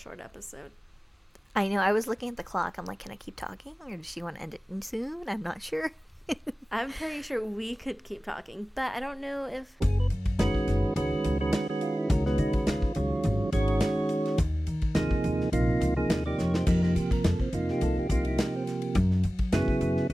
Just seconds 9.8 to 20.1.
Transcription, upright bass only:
9.82 10.08 F#1 loud
10.10 10.37 F#2 medium
10.39 10.53 F#1 medium
10.54 muted upright bass stroke soft
10.67 10.82 F#1 medium
10.96 11.10 C#2 medium
11.11 muted upright bass stroke soft
11.25 11.51 C#2 medium
12.10 12.36 C#2 loud
12.38 12.65 C#3 medium
12.67 12.81 C#2 medium
12.82 muted upright bass stroke soft
12.96 13.10 C#2 medium
13.24 13.39 G#1 medium
13.40 muted upright bass stroke soft
13.52 13.79 G#1 medium
14.38 14.65 D#2 loud
14.67 14.93 D#3 medium
14.95 15.10 D#2 medium
15.10 muted upright bass stroke soft
15.24 15.38 D#2 medium
15.52 15.67 A#1 medium
15.68 muted upright bass stroke soft
15.81 16.07 C#2 medium
16.09 16.36 D#2 medium
16.39 16.65 F2 medium
16.67 16.93 F2 loud
16.96 17.22 F3 medium
17.25 17.39 F2 medium
17.39 muted upright bass stroke soft
17.53 17.67 F2 medium
17.82 17.96 C2 medium
17.96 muted upright bass stroke soft
18.09 18.36 C2 medium
18.95 19.22 F#2 loud
19.24 19.50 F#3 medium
19.52 19.67 F#2 medium
19.68 muted upright bass stroke soft
19.81 19.95 F#2 medium
20.10 20.13 C#2 medium

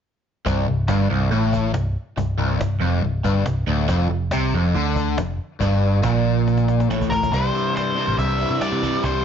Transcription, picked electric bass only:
0.46 0.66 C1 medium
0.68 0.88 C1 medium
0.89 1.09 G1 loud
1.10 1.30 C1 medium
1.32 1.72 A1 medium
1.75 1.95 C1 medium
2.17 2.37 C1 medium
2.39 2.59 C1 medium
2.61 2.81 C1 medium
2.82 3.02 F1 medium
3.03 3.23 C1 medium
3.25 3.45 G1 medium
3.45 3.66 C1 medium
3.67 3.87 D1 medium
3.89 4.09 F1 medium
4.09 4.30 F1 medium
4.31 4.51 C2 loud
4.53 4.73 F1 medium
4.74 5.15 D2 medium
5.18 5.38 F1 medium
5.61 6.01 G1 medium
6.03 6.85 A#1 medium
6.91 7.30 A1 medium
7.33 7.49 C2 medium
8.08 8.16 A1 medium
8.19 8.43 C2 medium
8.50 8.59 C3 medium
8.72 8.97 C3 medium
9.04 9.24 C2 loud

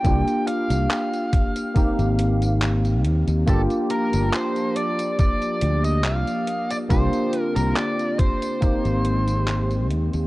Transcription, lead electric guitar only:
0.00 0.47 G5 loud
0.47 3.01 F5 loud
3.48 3.60 A4 loud
3.90 4.35 A#4 medium
4.34 4.76 C5 medium
4.76 5.16 D5 loud
5.19 5.84 D5 loud
5.85 6.03 D#5 loud
6.05 6.73 F5 loud
6.71 6.76 D5 medium
6.90 7.41 C5 loud
7.41 7.56 A#4 loud
7.56 7.77 A#4 loud
7.76 8.19 D5 loud
8.19 9.87 C5 medium

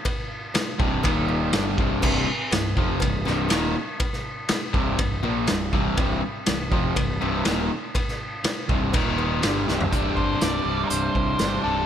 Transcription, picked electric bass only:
0.56 muted picked electric bass stroke soft
0.80 1.03 C1 loud
1.05 1.50 D#1 loud
1.53 1.76 G1 medium
1.79 2.01 C1 medium
2.03 2.26 C1 loud
2.28 muted picked electric bass stroke soft
2.52 2.75 C1 medium
2.77 3.00 F1 loud
3.02 3.25 C1 medium
3.27 3.50 C1 loud
3.51 3.74 D#1 medium
4.51 muted picked electric bass stroke soft
4.74 4.97 C1 loud
4.99 5.22 C1 medium
5.24 5.47 A#1 medium
5.49 5.72 C1 medium
5.73 5.96 C1 medium
5.98 6.21 C1 loud
6.24 muted picked electric bass stroke soft
6.48 6.71 C1 medium
6.72 6.94 F1 medium
6.97 7.19 C1 medium
7.21 7.44 C1 medium
7.46 7.69 D#1 medium
8.45 muted picked electric bass stroke soft
8.69 8.92 C1 loud
8.94 9.40 D#1 loud
9.44 9.66 G1 medium
9.68 9.91 C1 loud
9.93 10.10 C1 medium
10.17 10.34 G1 medium
10.42 10.59 C1 medium
10.66 10.83 C1 medium
10.91 11.08 C1 medium
11.15 11.33 C2 medium
11.40 11.58 G1 medium
11.65 11.82 C1 medium

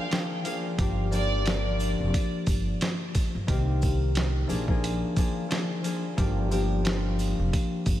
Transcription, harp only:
0.00 1.09 C4 medium
0.00 0.10 G#4 loud
0.09 0.43 F3 medium
0.09 0.42 A#3 medium
0.09 0.43 D4 medium
0.09 0.43 G#4 medium
0.44 0.77 F3 medium
0.44 0.77 A#3 medium
0.44 0.77 D4 medium
0.44 0.77 G#4 medium
0.78 1.10 F3 medium
0.78 1.10 A#3 medium
0.78 1.11 D4 medium
0.78 1.11 G4 loud
1.11 1.43 F3 loud
1.11 1.44 A#3 medium
1.11 1.44 D4 medium
1.11 1.45 G4 loud
1.45 3.54 F3 medium
1.45 3.47 A#3 medium
1.45 3.53 D4 medium
1.45 3.49 G4 medium
3.47 4.55 D#3 medium
3.47 4.47 A#3 medium
3.47 6.49 C4 medium
3.47 4.55 G4 loud
4.47 4.67 F3 medium
4.47 4.67 A#3 medium
4.47 4.68 D4 medium
4.47 4.69 G#4 loud
4.68 5.15 F3 loud
4.68 5.13 A#3 medium
4.68 5.14 D4 medium
4.68 5.14 G#4 medium
5.16 5.47 F3 medium
5.16 5.48 A#3 medium
5.16 5.49 D4 medium
5.16 5.49 G#4 loud
5.48 5.82 F3 medium
5.48 5.81 A#3 medium
5.48 5.82 D4 medium
5.48 5.82 G#4 medium
5.83 6.16 F3 medium
5.83 6.16 A#3 medium
5.83 6.16 D4 medium
5.83 6.17 G#4 medium
6.17 6.49 F3 medium
6.17 6.50 A#3 medium
6.17 6.50 D4 medium
6.17 6.50 G4 loud
6.50 6.83 F3 loud
6.50 6.83 A#3 medium
6.50 6.83 D4 medium
6.50 6.84 G4 loud
6.84 8.00 F3 medium
6.84 8.00 A#3 medium
6.84 8.00 D4 medium
6.84 8.00 G4 loud

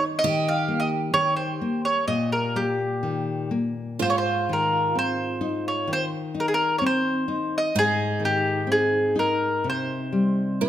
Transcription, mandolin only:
0.19 0.52 D#5 loud
0.48 0.79 F5 medium
0.80 0.89 D#5 medium
1.14 1.36 C#5 loud
1.36 1.81 C5 medium
1.85 2.07 C#5 medium
2.08 2.32 D#5 medium
2.32 2.57 A#4 medium
2.56 3.48 G4 medium
4.02 4.05 C5 medium
4.10 4.16 C#5 medium
4.18 4.49 C5 medium
4.53 4.98 A#4 medium
4.99 5.68 C5 medium
5.68 5.91 C#5 medium
5.93 6.05 C5 loud
6.40 6.45 A#4 medium
6.48 6.52 G#4 medium
6.54 6.78 A#4 medium
6.78 6.84 C#5 medium
6.86 7.57 C5 medium
7.58 7.79 D#5 medium
7.79 8.25 G#4 loud
8.25 8.71 G4 medium
8.72 9.15 G#4 medium
9.19 9.67 A#4 medium
9.70 10.69 C5 medium

